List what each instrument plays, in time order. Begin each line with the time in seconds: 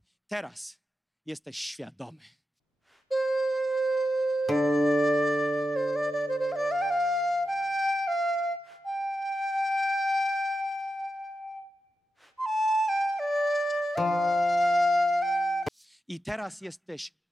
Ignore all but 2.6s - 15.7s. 3.11 dizi C5
4.49 guzheng D3, dizi D5
5.76 dizi C5
5.96 dizi D5
6.13 dizi D5
6.29 dizi C5
6.39 dizi C5
6.52 dizi D5 F5
6.71 dizi F5
6.82 dizi G5
6.90 dizi F5
7.47 dizi G5
8.07 dizi F5
8.85 dizi G5
12.39 dizi C6
12.46 dizi A5
12.89 dizi G5
13.19 dizi D5
13.96 guzheng F3, dizi F5
15.22 dizi G5
15.63 dizi D5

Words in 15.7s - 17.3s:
I teraz jesteś